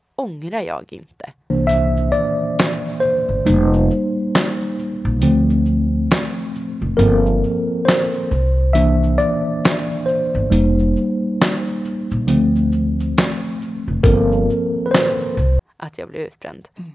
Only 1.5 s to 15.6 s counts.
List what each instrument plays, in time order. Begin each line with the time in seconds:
Already playing: upright bass C2, tine electric piano E3 A#3 D4 C5
1.67 tine electric piano E5, closed hi-hat, shaker
1.97 shaker
2.12 tine electric piano D5, shaker
2.59 snare, closed hi-hat, shaker
2.85 shaker
3.01 tine electric piano C5, shaker
3.29 upright bass G1
3.45 upright bass F1, tine electric piano G3 A#3 D#4, closed hi-hat, shaker
3.73 shaker
3.90 shaker
4.35 snare, closed hi-hat, shaker
4.61 shaker
4.78 shaker
5.05 upright bass A#1
5.22 upright bass D2, tine electric piano F3 A3 C4, closed hi-hat, shaker
5.50 shaker
5.66 shaker
6.11 snare, closed hi-hat, shaker
6.38 shaker
6.55 shaker
6.82 upright bass F1
6.97 upright bass G1, tine electric piano F3 A#3 C4 A4 A#4, closed hi-hat, shaker
7.26 shaker
7.44 shaker
7.85 tine electric piano C5, snare, closed hi-hat, shaker
8.14 shaker
8.31 upright bass C2, shaker
8.73 tine electric piano E3 A#3 D4 E5, closed hi-hat, shaker
9.03 shaker
9.18 tine electric piano D5, shaker
9.65 snare, closed hi-hat, shaker
9.91 shaker
10.06 tine electric piano C5, shaker
10.35 upright bass G1
10.50 upright bass F1, tine electric piano G3 A#3 D#4, closed hi-hat, shaker
10.79 shaker
10.96 shaker
11.41 snare, closed hi-hat, shaker
11.67 shaker
11.85 shaker
12.11 upright bass A#1, shaker
12.27 upright bass D2, tine electric piano F3 A3 C4, closed hi-hat, shaker
12.56 shaker
12.72 shaker
13.00 shaker
13.18 snare, closed hi-hat, shaker
13.44 shaker
13.62 shaker
13.88 upright bass F1
14.03 upright bass G1, tine electric piano F3 A#3 C4 A4 A#4, kick, closed hi-hat, shaker
14.32 shaker
14.50 shaker
14.86 tine electric piano B4
14.91 tine electric piano C5, snare, closed hi-hat, shaker
15.20 shaker
15.37 upright bass C2, shaker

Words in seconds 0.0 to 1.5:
ångrar jag inte